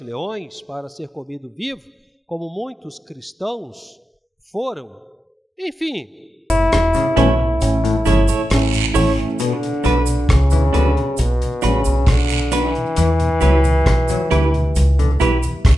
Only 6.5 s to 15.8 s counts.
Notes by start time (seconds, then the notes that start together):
Already playing: F#1 E4
6.51 A2, closed hi-hat
6.72 E1, cross-stick, closed hi-hat
6.94 A2 C#3, closed hi-hat, cabasa
7.16 B1 B2 E3 A3 C#4 E4 A4 C#5, closed hi-hat
7.40 A2, muted clean electric guitar stroke
7.60 A1 E3 A3 C#4, closed hi-hat, cabasa
7.84 A2, closed hi-hat
8.05 G1 C#3 E3 A3 C#4 E4 A4 C#5, closed hi-hat, cabasa
8.28 A2 E4 A4 C#5, closed hi-hat, cabasa
8.50 A1 E3 A3 C#4, cross-stick, closed hi-hat, long guiro
8.73 A2, closed hi-hat, cabasa
8.94 A1 E3 A3 C#4 E4 A4 C#5, open hi-hat, cabasa
9.19 A2, closed hi-hat
9.39 B2 D3, closed hi-hat, cabasa
9.63 B2, closed hi-hat
9.84 B1 D3 F#3 B3 D4 F#4 B4, closed hi-hat, cabasa
10.06 B2, closed hi-hat, cabasa
10.29 C#2 C#3, kick, cross-stick, closed hi-hat
10.51 D2 B2 E3, closed hi-hat, cabasa
10.73 D2 D3 F#3 B3 D4 F#4 B4, closed hi-hat
10.97 B2, closed hi-hat
11.17 B1 B2, closed hi-hat, cabasa
11.42 B2, closed hi-hat
11.62 A1 C#3 F#3 B3 D4 F#4 B4, closed hi-hat, cabasa
11.85 B1 B2, closed hi-hat, cabasa
12.07 B1 D3, kick, cross-stick, closed hi-hat, long guiro
12.29 B2, closed hi-hat, cabasa
12.51 E3 F#3 B3 D4 F#4 B4, closed hi-hat, cabasa
12.75 B2, closed hi-hat
12.96 E2 E3, closed hi-hat, cabasa
13.20 E2 B2, closed hi-hat
13.41 C#2 F#3 G3 B3 E4 G4 B4, closed hi-hat, cabasa
13.64 E2 B2, closed hi-hat, cabasa
13.86 B1, kick, cross-stick, closed hi-hat
14.08 E2 B2 F#3, closed hi-hat, cabasa
14.31 D2 E3 G3 B3 E4 G4 B4, closed hi-hat
14.54 E2 B2, closed hi-hat
14.76 C#2, closed hi-hat, cabasa
14.99 E2 B2 D3, closed hi-hat
15.20 B1 E3 G3 B3 E4 G4 B4, closed hi-hat, cabasa
15.43 E2 B2, closed hi-hat, cabasa
15.65 C#2, kick, cross-stick, closed hi-hat, long guiro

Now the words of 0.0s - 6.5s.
leões para ser comido vivo, como muitos cristãos foram. Enfim,